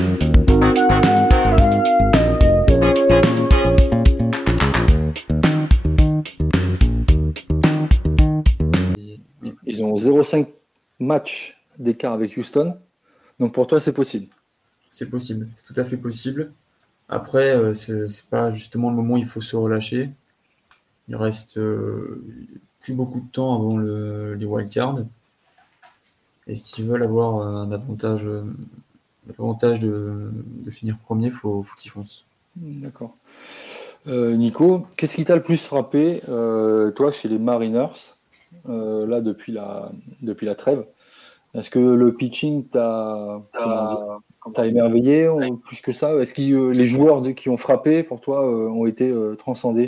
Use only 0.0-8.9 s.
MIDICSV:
0, 0, Header, 1, 6, 480
1, 0, Start_track
1, 0, Tempo, 550459
1, 419, Time_signature, 4, 2, 24, 8
1, 7804, End_track
2, 0, Start_track
2, 0, Title_t, "Soft synth lead"
2, 0, Program_c, 0, 80
2, 666, Note_on_c, 0, 78, 117
2, 1287, Note_off_c, 0, 78, 0
2, 1325, Note_on_c, 0, 76, 82
2, 1386, Note_on_c, 0, 77, 122
2, 1399, Note_off_c, 0, 76, 0
2, 1868, Note_on_c, 0, 75, 116
2, 1881, Note_off_c, 0, 77, 0
2, 2345, Note_on_c, 0, 73, 109
2, 2358, Note_off_c, 0, 75, 0
2, 3782, Note_off_c, 0, 73, 0
2, 7804, End_track
3, 0, Start_track
3, 0, Title_t, "Tine electric piano"
3, 0, Program_c, 1, 4
3, 0, Note_on_c, 1, 61, 68
3, 0, Note_on_c, 1, 65, 64
3, 0, Note_on_c, 1, 66, 67
3, 0, Note_on_c, 1, 70, 80
3, 380, Note_off_c, 1, 61, 0
3, 383, Note_off_c, 1, 65, 0
3, 385, Note_off_c, 1, 66, 0
3, 388, Note_off_c, 1, 70, 0
3, 411, Note_on_c, 1, 60, 78
3, 417, Note_on_c, 1, 63, 78
3, 422, Note_on_c, 1, 66, 81
3, 426, Note_on_c, 1, 70, 87
3, 2301, Note_off_c, 1, 60, 0
3, 2303, Note_off_c, 1, 63, 0
3, 2306, Note_off_c, 1, 66, 0
3, 2308, Note_off_c, 1, 70, 0
3, 2328, Note_on_c, 1, 61, 71
3, 2333, Note_on_c, 1, 65, 62
3, 2337, Note_on_c, 1, 68, 62
3, 2343, Note_on_c, 1, 70, 62
3, 2398, Note_off_c, 1, 70, 0
3, 2400, Note_on_c, 1, 73, 75
3, 4219, Note_off_c, 1, 61, 0
3, 4221, Note_off_c, 1, 65, 0
3, 4224, Note_off_c, 1, 68, 0
3, 4255, Note_off_c, 1, 73, 0
3, 7804, End_track
4, 0, Start_track
4, 0, Title_t, "Horn section"
4, 0, Program_c, 2, 61
4, 540, Note_on_c, 2, 51, 102
4, 540, Note_on_c, 2, 60, 97
4, 540, Note_on_c, 2, 66, 102
4, 616, Note_off_c, 2, 51, 0
4, 616, Note_off_c, 2, 60, 0
4, 616, Note_off_c, 2, 66, 0
4, 779, Note_on_c, 2, 60, 93
4, 779, Note_on_c, 2, 66, 112
4, 780, Note_on_c, 2, 51, 101
4, 856, Note_off_c, 2, 51, 0
4, 856, Note_off_c, 2, 60, 0
4, 856, Note_off_c, 2, 66, 0
4, 1138, Note_on_c, 2, 60, 103
4, 1138, Note_on_c, 2, 66, 98
4, 1139, Note_on_c, 2, 51, 99
4, 1444, Note_off_c, 2, 60, 0
4, 1444, Note_off_c, 2, 66, 0
4, 1445, Note_off_c, 2, 51, 0
4, 2458, Note_on_c, 2, 53, 100
4, 2459, Note_on_c, 2, 61, 105
4, 2459, Note_on_c, 2, 68, 107
4, 2535, Note_off_c, 2, 53, 0
4, 2535, Note_off_c, 2, 61, 0
4, 2536, Note_off_c, 2, 68, 0
4, 2697, Note_on_c, 2, 61, 98
4, 2698, Note_on_c, 2, 53, 102
4, 2698, Note_on_c, 2, 68, 115
4, 2774, Note_off_c, 2, 61, 0
4, 2775, Note_off_c, 2, 53, 0
4, 2775, Note_off_c, 2, 68, 0
4, 3059, Note_on_c, 2, 53, 87
4, 3059, Note_on_c, 2, 61, 90
4, 3059, Note_on_c, 2, 68, 105
4, 3212, Note_off_c, 2, 53, 0
4, 3212, Note_off_c, 2, 61, 0
4, 3212, Note_off_c, 2, 68, 0
4, 7804, End_track
5, 0, Start_track
5, 0, Title_t, "Fingered electric bass"
5, 0, Program_c, 3, 33
5, 0, Note_on_c, 3, 42, 90
5, 114, Note_off_c, 3, 42, 0
5, 182, Note_on_c, 3, 39, 100
5, 354, Note_off_c, 3, 39, 0
5, 420, Note_on_c, 3, 32, 105
5, 593, Note_off_c, 3, 32, 0
5, 781, Note_on_c, 3, 32, 95
5, 867, Note_off_c, 3, 32, 0
5, 901, Note_on_c, 3, 44, 108
5, 1073, Note_off_c, 3, 44, 0
5, 1261, Note_on_c, 3, 32, 101
5, 1380, Note_on_c, 3, 44, 101
5, 1393, Note_off_c, 3, 32, 0
5, 1552, Note_off_c, 3, 44, 0
5, 1740, Note_on_c, 3, 32, 87
5, 1826, Note_off_c, 3, 32, 0
5, 1860, Note_on_c, 3, 34, 91
5, 2033, Note_off_c, 3, 34, 0
5, 2099, Note_on_c, 3, 29, 99
5, 2272, Note_off_c, 3, 29, 0
5, 2339, Note_on_c, 3, 34, 100
5, 2512, Note_off_c, 3, 34, 0
5, 2699, Note_on_c, 3, 34, 106
5, 2785, Note_off_c, 3, 34, 0
5, 2820, Note_on_c, 3, 46, 96
5, 2992, Note_off_c, 3, 46, 0
5, 3179, Note_on_c, 3, 34, 89
5, 3266, Note_off_c, 3, 34, 0
5, 3419, Note_on_c, 3, 46, 98
5, 3505, Note_off_c, 3, 46, 0
5, 3658, Note_on_c, 3, 46, 80
5, 3745, Note_off_c, 3, 46, 0
5, 3899, Note_on_c, 3, 34, 94
5, 3985, Note_off_c, 3, 34, 0
5, 4020, Note_on_c, 3, 37, 93
5, 4106, Note_off_c, 3, 37, 0
5, 4139, Note_on_c, 3, 34, 90
5, 4225, Note_off_c, 3, 34, 0
5, 4258, Note_on_c, 3, 39, 92
5, 4431, Note_off_c, 3, 39, 0
5, 4618, Note_on_c, 3, 39, 84
5, 4705, Note_off_c, 3, 39, 0
5, 4738, Note_on_c, 3, 51, 89
5, 4911, Note_off_c, 3, 51, 0
5, 5098, Note_on_c, 3, 39, 82
5, 5185, Note_off_c, 3, 39, 0
5, 5219, Note_on_c, 3, 51, 95
5, 5392, Note_off_c, 3, 51, 0
5, 5579, Note_on_c, 3, 39, 71
5, 5665, Note_off_c, 3, 39, 0
5, 5699, Note_on_c, 3, 42, 81
5, 5872, Note_off_c, 3, 42, 0
5, 5939, Note_on_c, 3, 34, 86
5, 6112, Note_off_c, 3, 34, 0
5, 6178, Note_on_c, 3, 39, 90
5, 6351, Note_off_c, 3, 39, 0
5, 6538, Note_on_c, 3, 39, 83
5, 6625, Note_off_c, 3, 39, 0
5, 6659, Note_on_c, 3, 51, 101
5, 6832, Note_off_c, 3, 51, 0
5, 7020, Note_on_c, 3, 39, 81
5, 7106, Note_off_c, 3, 39, 0
5, 7138, Note_on_c, 3, 51, 107
5, 7311, Note_off_c, 3, 51, 0
5, 7499, Note_on_c, 3, 39, 77
5, 7618, Note_off_c, 3, 39, 0
5, 7618, Note_on_c, 3, 42, 82
5, 7791, Note_off_c, 3, 42, 0
5, 7804, End_track
6, 0, Start_track
6, 0, Title_t, "Drums"
6, 180, Note_on_c, 9, 42, 82
6, 267, Note_off_c, 9, 42, 0
6, 299, Note_on_c, 9, 36, 97
6, 387, Note_off_c, 9, 36, 0
6, 419, Note_on_c, 9, 42, 105
6, 420, Note_on_c, 9, 36, 111
6, 506, Note_off_c, 9, 42, 0
6, 508, Note_off_c, 9, 36, 0
6, 660, Note_on_c, 9, 42, 92
6, 747, Note_off_c, 9, 42, 0
6, 899, Note_on_c, 9, 42, 87
6, 903, Note_on_c, 9, 38, 115
6, 907, Note_on_c, 9, 39, 93
6, 986, Note_off_c, 9, 42, 0
6, 990, Note_off_c, 9, 38, 0
6, 994, Note_off_c, 9, 39, 0
6, 1017, Note_on_c, 9, 42, 64
6, 1104, Note_off_c, 9, 42, 0
6, 1139, Note_on_c, 9, 36, 105
6, 1142, Note_on_c, 9, 42, 89
6, 1226, Note_off_c, 9, 36, 0
6, 1229, Note_off_c, 9, 42, 0
6, 1379, Note_on_c, 9, 36, 115
6, 1384, Note_on_c, 9, 42, 88
6, 1466, Note_off_c, 9, 36, 0
6, 1471, Note_off_c, 9, 42, 0
6, 1497, Note_on_c, 9, 42, 50
6, 1584, Note_off_c, 9, 42, 0
6, 1616, Note_on_c, 9, 42, 80
6, 1703, Note_off_c, 9, 42, 0
6, 1864, Note_on_c, 9, 38, 117
6, 1864, Note_on_c, 9, 42, 84
6, 1868, Note_on_c, 9, 39, 94
6, 1951, Note_off_c, 9, 38, 0
6, 1951, Note_off_c, 9, 42, 0
6, 1955, Note_off_c, 9, 39, 0
6, 2100, Note_on_c, 9, 36, 91
6, 2100, Note_on_c, 9, 42, 78
6, 2187, Note_off_c, 9, 36, 0
6, 2187, Note_off_c, 9, 42, 0
6, 2339, Note_on_c, 9, 36, 113
6, 2340, Note_on_c, 9, 42, 109
6, 2426, Note_off_c, 9, 36, 0
6, 2427, Note_off_c, 9, 42, 0
6, 2579, Note_on_c, 9, 42, 87
6, 2666, Note_off_c, 9, 42, 0
6, 2818, Note_on_c, 9, 42, 93
6, 2822, Note_on_c, 9, 38, 117
6, 2826, Note_on_c, 9, 39, 94
6, 2905, Note_off_c, 9, 42, 0
6, 2909, Note_off_c, 9, 38, 0
6, 2913, Note_off_c, 9, 39, 0
6, 2937, Note_on_c, 9, 42, 62
6, 3025, Note_off_c, 9, 42, 0
6, 3058, Note_on_c, 9, 36, 102
6, 3062, Note_on_c, 9, 42, 89
6, 3145, Note_off_c, 9, 36, 0
6, 3149, Note_off_c, 9, 42, 0
6, 3298, Note_on_c, 9, 36, 121
6, 3303, Note_on_c, 9, 42, 80
6, 3385, Note_off_c, 9, 36, 0
6, 3390, Note_off_c, 9, 42, 0
6, 3535, Note_on_c, 9, 42, 83
6, 3540, Note_on_c, 9, 36, 101
6, 3622, Note_off_c, 9, 42, 0
6, 3627, Note_off_c, 9, 36, 0
6, 3781, Note_on_c, 9, 39, 54
6, 3868, Note_off_c, 9, 39, 0
6, 3901, Note_on_c, 9, 39, 59
6, 3988, Note_off_c, 9, 39, 0
6, 4021, Note_on_c, 9, 39, 99
6, 4108, Note_off_c, 9, 39, 0
6, 4139, Note_on_c, 9, 39, 96
6, 4227, Note_off_c, 9, 39, 0
6, 4257, Note_on_c, 9, 42, 88
6, 4258, Note_on_c, 9, 36, 109
6, 4344, Note_off_c, 9, 42, 0
6, 4345, Note_off_c, 9, 36, 0
6, 4498, Note_on_c, 9, 42, 79
6, 4585, Note_off_c, 9, 42, 0
6, 4738, Note_on_c, 9, 42, 83
6, 4743, Note_on_c, 9, 38, 101
6, 4746, Note_on_c, 9, 39, 77
6, 4825, Note_off_c, 9, 42, 0
6, 4830, Note_off_c, 9, 38, 0
6, 4834, Note_off_c, 9, 39, 0
6, 4979, Note_on_c, 9, 36, 93
6, 4982, Note_on_c, 9, 42, 72
6, 5066, Note_off_c, 9, 36, 0
6, 5069, Note_off_c, 9, 42, 0
6, 5219, Note_on_c, 9, 36, 104
6, 5224, Note_on_c, 9, 42, 83
6, 5306, Note_off_c, 9, 36, 0
6, 5311, Note_off_c, 9, 42, 0
6, 5454, Note_on_c, 9, 42, 74
6, 5541, Note_off_c, 9, 42, 0
6, 5701, Note_on_c, 9, 38, 100
6, 5701, Note_on_c, 9, 42, 78
6, 5705, Note_on_c, 9, 39, 73
6, 5789, Note_off_c, 9, 38, 0
6, 5789, Note_off_c, 9, 42, 0
6, 5793, Note_off_c, 9, 39, 0
6, 5938, Note_on_c, 9, 42, 77
6, 5939, Note_on_c, 9, 36, 84
6, 6025, Note_off_c, 9, 42, 0
6, 6026, Note_off_c, 9, 36, 0
6, 6177, Note_on_c, 9, 42, 97
6, 6179, Note_on_c, 9, 36, 102
6, 6265, Note_off_c, 9, 42, 0
6, 6266, Note_off_c, 9, 36, 0
6, 6419, Note_on_c, 9, 42, 86
6, 6506, Note_off_c, 9, 42, 0
6, 6658, Note_on_c, 9, 42, 81
6, 6662, Note_on_c, 9, 38, 102
6, 6666, Note_on_c, 9, 39, 86
6, 6745, Note_off_c, 9, 42, 0
6, 6749, Note_off_c, 9, 38, 0
6, 6753, Note_off_c, 9, 39, 0
6, 6898, Note_on_c, 9, 36, 92
6, 6900, Note_on_c, 9, 42, 76
6, 6985, Note_off_c, 9, 36, 0
6, 6987, Note_off_c, 9, 42, 0
6, 7138, Note_on_c, 9, 36, 112
6, 7143, Note_on_c, 9, 42, 78
6, 7225, Note_off_c, 9, 36, 0
6, 7230, Note_off_c, 9, 42, 0
6, 7375, Note_on_c, 9, 42, 81
6, 7379, Note_on_c, 9, 36, 83
6, 7462, Note_off_c, 9, 42, 0
6, 7467, Note_off_c, 9, 36, 0
6, 7622, Note_on_c, 9, 38, 99
6, 7622, Note_on_c, 9, 42, 80
6, 7626, Note_on_c, 9, 39, 76
6, 7709, Note_off_c, 9, 38, 0
6, 7709, Note_off_c, 9, 42, 0
6, 7713, Note_off_c, 9, 39, 0
6, 7804, End_track
0, 0, End_of_file